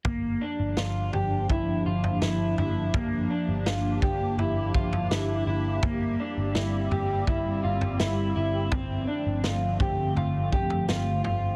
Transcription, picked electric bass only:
\new Staff \with { instrumentName = "Picked electric bass" } { \clef bass \time 4/4 \key g \dorian \tempo 4 = 83 g,,8 r16 g,,16 g,,8 g,,8 g,,8 g,,8 g,,8 g,,8 | g,,8 r16 g,,16 g,,8 g,,8 g,,8 g,,8 g,,8 g,,8 | g,,8 r16 g,,16 g,,8 g,,8 g,,8 g,,8 g,,8 g,,8 | r8. g,,16 g,,8 g,,8 g,,8 g,,8 g,,8 g,,8 | }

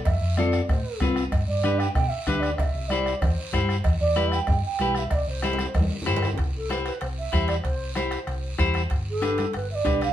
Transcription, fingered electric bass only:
\new Staff \with { instrumentName = "Fingered electric bass" } { \clef bass \time 4/4 \key c \major \tempo 4 = 190 f,8 f,4. a,8 r8 c,4 | g,8 g,4. b,8 r8 d,4 | c,8 c,4. e,8 r8 g,4 | e,8 e,4. g,8 r8 b,,4 |
c,8 c,4. e,8 r8 g,4 | c,2 c,4 e,4 | c,2 c,4 e,4 | g,,2 g,,4 b,,4 | }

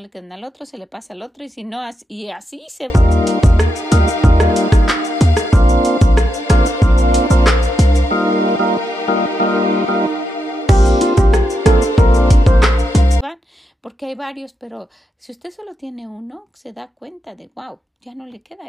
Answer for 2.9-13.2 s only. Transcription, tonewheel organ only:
\new Staff \with { instrumentName = "Tonewheel organ" } { \time 4/4 \key bes \major \tempo 4 = 93 <g bes ees' f'>8. <g bes ees' f'>16 r8 <g bes ees' f'>16 r16 <g bes ees' f'>8. <g bes ees' f'>16 r4 | <bes c' d' f'>8. <bes c' d' f'>16 r8 <bes c' d' f'>16 r16 <bes c' d' f'>8. <bes c' d' f'>16 r4 | <g bes ees' f'>8. <g bes ees' f'>16 r8 <g bes ees' f'>16 r16 <g bes ees' f'>8. <g bes ees' f'>16 r4 | <bes c' d' f'>8. <bes c' d' f'>16 r8 <bes c' d' f'>16 r16 <bes c' d' f'>8. <bes c' d' f'>16 r4 | }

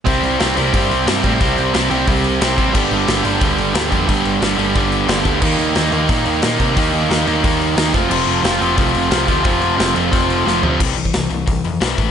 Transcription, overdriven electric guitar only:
\new Staff \with { instrumentName = "Overdriven electric guitar" } { \clef bass \time 4/4 \key f \lydian \tempo 4 = 179 <c g c'>4 <c g c'>8 <c g c'>8 <c g c'>4 <c g c'>8 <c g c'>8 | <c g c'>4 <c g c'>8 <c g c'>8 <c g c'>4 <c g c'>8 <c g c'>8 | <g, d g>4 <g, d g>8 <g, d g>8 <g, d g>4 <g, d g>8 <g, d g>8 | <g, d g>4 <g, d g>8 <g, d g>8 <g, d g>4 <g, d g>8 <g, d g>8 |
<ees bes ees'>4 <ees bes ees'>8 <ees bes ees'>8 <ees bes ees'>4 <ees bes ees'>8 <ees bes ees'>8 | <ees bes ees'>4 <ees bes ees'>8 <ees bes ees'>8 <ees bes ees'>4 <ees bes ees'>8 <f, c f>8 | <f, c f>4 <f, c f>8 <f, c f>8 <f, c f>4 <f, c f>8 <f, c f>8 | <f, c f>4 <f, c f>8 <f, c f>8 <f, c f>4 <f, c f>8 <f, c f>8 |
r1 | }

